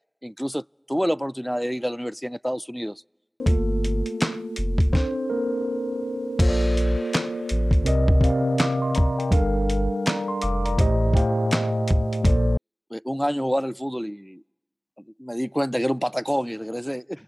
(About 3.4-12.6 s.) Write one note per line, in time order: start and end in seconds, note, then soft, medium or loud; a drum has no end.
3.46 4.02 G1 medium
3.46 4.90 A3 medium
3.46 4.90 A#3 soft
3.46 4.90 F4 medium
3.46 4.92 A4 medium
3.46 kick loud
3.46 closed hi-hat medium
3.84 closed hi-hat medium
4.06 closed hi-hat soft
4.21 snare loud
4.21 clap medium
4.21 closed hi-hat medium
4.56 4.91 F1 medium
4.56 closed hi-hat medium
4.78 kick medium
4.78 closed hi-hat soft
4.93 5.28 C4 medium
4.93 6.00 D4 medium
4.93 5.99 A4 soft
4.93 5.31 C5 loud
4.93 kick loud
4.93 snare medium
5.30 6.00 A#3 medium
5.30 5.99 A#4 medium
6.39 6.95 A#1 loud
6.39 7.51 A#3 medium
6.39 7.51 F4 medium
6.39 7.52 A4 medium
6.39 7.52 C5 medium
6.39 6.49 C#5 medium
6.39 kick loud
6.39 closed hi-hat medium
6.39 crash medium
6.48 7.56 D5 medium
6.77 closed hi-hat medium
7.13 snare loud
7.13 clap medium
7.13 closed hi-hat medium
7.49 7.84 A1 medium
7.49 closed hi-hat medium
7.71 kick medium
7.71 closed hi-hat soft
7.84 8.20 C2 loud
7.84 8.16 C3 medium
7.84 8.17 C4 medium
7.84 8.17 A#4 medium
7.84 8.18 D5 medium
7.84 8.18 D#5 loud
7.84 closed hi-hat medium
8.08 kick medium
8.21 9.08 C3 medium
8.21 9.08 C4 medium
8.21 8.59 A#4 medium
8.21 8.59 D5 medium
8.21 8.59 F5 medium
8.21 kick medium
8.21 closed hi-hat medium
8.58 8.82 F5 medium
8.58 8.81 D6 medium
8.58 snare loud
8.58 clap medium
8.58 closed hi-hat medium
8.82 8.95 D#5 medium
8.82 8.95 C6 medium
8.95 9.18 D5 medium
8.95 9.18 A#5 medium
8.95 kick medium
8.95 closed hi-hat medium
9.18 9.31 A#4 medium
9.18 9.53 G5 medium
9.18 closed hi-hat soft
9.30 9.88 G1 loud
9.30 10.43 G3 medium
9.30 10.43 D4 medium
9.30 10.44 A4 medium
9.30 10.44 A#4 medium
9.30 10.06 F5 medium
9.30 kick loud
9.30 closed hi-hat medium
9.70 closed hi-hat medium
10.06 10.28 D5 medium
10.06 10.28 A#5 medium
10.06 snare loud
10.06 clap medium
10.06 closed hi-hat medium
10.28 10.41 C6 medium
10.41 10.77 F1 medium
10.41 10.64 F5 medium
10.41 10.64 D6 medium
10.41 closed hi-hat medium
10.65 11.00 D5 medium
10.65 11.00 A#5 medium
10.65 closed hi-hat soft
10.77 11.13 A1 loud
10.77 11.09 A2 loud
10.77 11.09 A3 medium
10.77 11.10 G4 medium
10.77 11.10 C5 medium
10.77 11.11 D#5 loud
10.77 kick medium
10.77 closed hi-hat medium
11.13 12.00 A2 medium
11.13 12.01 A3 medium
11.13 12.01 G4 medium
11.13 12.02 C5 medium
11.13 12.02 F5 medium
11.13 11.49 G5 medium
11.13 kick medium
11.13 closed hi-hat medium
11.51 12.21 D#5 medium
11.51 snare loud
11.51 clap medium
11.51 closed hi-hat medium
11.88 kick medium
11.88 closed hi-hat medium
12.13 closed hi-hat soft
12.23 12.58 A#1 loud
12.23 12.58 A#2 medium
12.23 12.58 A#3 medium
12.23 12.58 A4 medium
12.23 12.58 C5 medium
12.23 12.58 D5 medium
12.23 kick loud
12.23 closed hi-hat medium